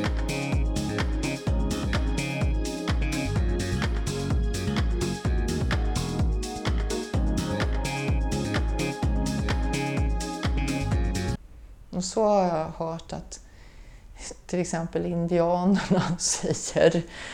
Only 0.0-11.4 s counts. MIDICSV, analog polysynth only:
0, 0, Header, 1, 2, 480
1, 0, Start_track
1, 0, Key_signature, -5, "major"
1, 0, Tempo, 472441
1, 1493, Time_signature, 4, 2, 24, 8
1, 11538, End_track
2, 0, Start_track
2, 0, Title_t, "Analog polysynth"
2, 0, Program_c, 0, 90
2, 0, Note_on_c, 0, 53, 101
2, 0, Note_on_c, 0, 60, 95
2, 0, Note_on_c, 0, 61, 95
2, 0, Note_on_c, 0, 63, 112
2, 1222, Note_off_c, 0, 53, 0
2, 1224, Note_off_c, 0, 60, 0
2, 1227, Note_off_c, 0, 61, 0
2, 1230, Note_off_c, 0, 63, 0
2, 1251, Note_on_c, 0, 53, 87
2, 1253, Note_on_c, 0, 60, 80
2, 1255, Note_on_c, 0, 61, 81
2, 1258, Note_on_c, 0, 63, 98
2, 1351, Note_off_c, 0, 53, 0
2, 1352, Note_off_c, 0, 60, 0
2, 1353, Note_off_c, 0, 61, 0
2, 1354, Note_off_c, 0, 63, 0
2, 1487, Note_on_c, 0, 53, 105
2, 1493, Note_on_c, 0, 60, 93
2, 1499, Note_on_c, 0, 61, 93
2, 1504, Note_on_c, 0, 63, 113
2, 3143, Note_off_c, 0, 53, 0
2, 3146, Note_off_c, 0, 60, 0
2, 3149, Note_off_c, 0, 61, 0
2, 3151, Note_off_c, 0, 63, 0
2, 3172, Note_on_c, 0, 53, 89
2, 3175, Note_on_c, 0, 60, 79
2, 3177, Note_on_c, 0, 61, 82
2, 3180, Note_on_c, 0, 63, 100
2, 3272, Note_off_c, 0, 53, 0
2, 3273, Note_off_c, 0, 60, 0
2, 3274, Note_off_c, 0, 61, 0
2, 3275, Note_off_c, 0, 63, 0
2, 3407, Note_on_c, 0, 54, 103
2, 3412, Note_on_c, 0, 58, 92
2, 3418, Note_on_c, 0, 61, 93
2, 3423, Note_on_c, 0, 65, 114
2, 5063, Note_off_c, 0, 54, 0
2, 5066, Note_off_c, 0, 58, 0
2, 5069, Note_off_c, 0, 61, 0
2, 5071, Note_off_c, 0, 65, 0
2, 5090, Note_on_c, 0, 54, 89
2, 5094, Note_on_c, 0, 58, 81
2, 5096, Note_on_c, 0, 61, 80
2, 5098, Note_on_c, 0, 65, 97
2, 5190, Note_off_c, 0, 54, 0
2, 5192, Note_off_c, 0, 58, 0
2, 5193, Note_off_c, 0, 61, 0
2, 5195, Note_off_c, 0, 65, 0
2, 5326, Note_on_c, 0, 56, 101
2, 5331, Note_on_c, 0, 58, 92
2, 5336, Note_on_c, 0, 63, 94
2, 5342, Note_on_c, 0, 66, 113
2, 6983, Note_off_c, 0, 56, 0
2, 6985, Note_off_c, 0, 58, 0
2, 6988, Note_off_c, 0, 63, 0
2, 6991, Note_off_c, 0, 66, 0
2, 7010, Note_on_c, 0, 56, 86
2, 7013, Note_on_c, 0, 58, 79
2, 7016, Note_on_c, 0, 63, 80
2, 7019, Note_on_c, 0, 66, 96
2, 7110, Note_off_c, 0, 56, 0
2, 7112, Note_off_c, 0, 58, 0
2, 7113, Note_off_c, 0, 63, 0
2, 7115, Note_off_c, 0, 66, 0
2, 7248, Note_on_c, 0, 53, 102
2, 7253, Note_on_c, 0, 60, 96
2, 7259, Note_on_c, 0, 61, 93
2, 7264, Note_on_c, 0, 63, 112
2, 8904, Note_off_c, 0, 53, 0
2, 8906, Note_off_c, 0, 60, 0
2, 8909, Note_off_c, 0, 61, 0
2, 8912, Note_off_c, 0, 63, 0
2, 8928, Note_on_c, 0, 53, 86
2, 8931, Note_on_c, 0, 60, 80
2, 8933, Note_on_c, 0, 61, 80
2, 8936, Note_on_c, 0, 63, 96
2, 9029, Note_off_c, 0, 53, 0
2, 9031, Note_off_c, 0, 60, 0
2, 9032, Note_off_c, 0, 61, 0
2, 9033, Note_off_c, 0, 63, 0
2, 9165, Note_on_c, 0, 53, 104
2, 9171, Note_on_c, 0, 60, 92
2, 9176, Note_on_c, 0, 61, 94
2, 9181, Note_on_c, 0, 63, 111
2, 10822, Note_off_c, 0, 53, 0
2, 10825, Note_off_c, 0, 60, 0
2, 10828, Note_off_c, 0, 61, 0
2, 10830, Note_off_c, 0, 63, 0
2, 10848, Note_on_c, 0, 53, 90
2, 10850, Note_on_c, 0, 60, 82
2, 10854, Note_on_c, 0, 61, 81
2, 10856, Note_on_c, 0, 63, 94
2, 10950, Note_off_c, 0, 53, 0
2, 10950, Note_off_c, 0, 60, 0
2, 10952, Note_off_c, 0, 61, 0
2, 10954, Note_off_c, 0, 63, 0
2, 11083, Note_on_c, 0, 54, 103
2, 11089, Note_on_c, 0, 58, 93
2, 11095, Note_on_c, 0, 61, 94
2, 11100, Note_on_c, 0, 65, 113
2, 11538, Note_off_c, 0, 54, 0
2, 11538, Note_off_c, 0, 58, 0
2, 11538, Note_off_c, 0, 61, 0
2, 11538, Note_off_c, 0, 65, 0
2, 11538, End_track
0, 0, End_of_file